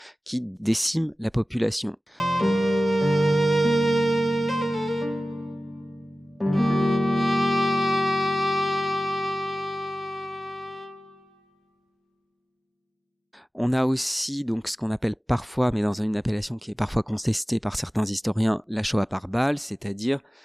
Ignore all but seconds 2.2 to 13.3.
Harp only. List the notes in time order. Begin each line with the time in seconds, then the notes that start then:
Already playing: F2 C3 F3 C4
2.41 G2
3.01 D3
3.64 A#3
5.01 D4
6.40 G2
6.46 D3
6.52 G3
6.58 A#3
6.64 D4
6.70 F4